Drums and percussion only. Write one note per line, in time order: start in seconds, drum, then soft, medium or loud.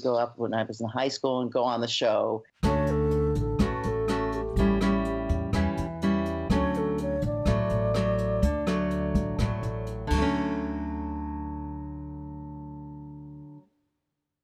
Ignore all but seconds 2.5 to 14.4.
2.63 kick soft
2.63 cross-stick soft
2.63 closed hi-hat soft
2.87 closed hi-hat soft
3.11 closed hi-hat soft
3.35 closed hi-hat soft
3.59 kick soft
3.59 cross-stick soft
3.59 closed hi-hat soft
3.83 closed hi-hat soft
4.08 cross-stick medium
4.08 closed hi-hat soft
4.32 closed hi-hat soft
4.56 kick soft
4.56 closed hi-hat soft
4.81 cross-stick medium
4.81 closed hi-hat soft
5.05 closed hi-hat soft
5.29 closed hi-hat soft
5.53 kick soft
5.53 cross-stick soft
5.53 closed hi-hat soft
5.77 closed hi-hat soft
6.02 closed hi-hat soft
6.25 closed hi-hat soft
6.50 kick soft
6.50 cross-stick soft
6.50 closed hi-hat soft
6.74 closed hi-hat soft
6.98 closed hi-hat soft
7.22 closed hi-hat soft
7.46 kick soft
7.46 cross-stick soft
7.46 closed hi-hat soft
7.69 closed hi-hat soft
7.94 cross-stick medium
7.94 closed hi-hat soft
8.18 closed hi-hat soft
8.42 kick soft
8.42 closed hi-hat medium
8.67 cross-stick medium
8.67 closed hi-hat soft
8.91 closed hi-hat soft
9.15 kick soft
9.15 closed hi-hat soft
9.39 kick medium
9.39 cross-stick soft
9.39 closed hi-hat soft
9.63 closed hi-hat soft
9.87 closed hi-hat soft
10.10 kick medium
10.10 crash soft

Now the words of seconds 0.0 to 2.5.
go up when I was in high school and go on the show.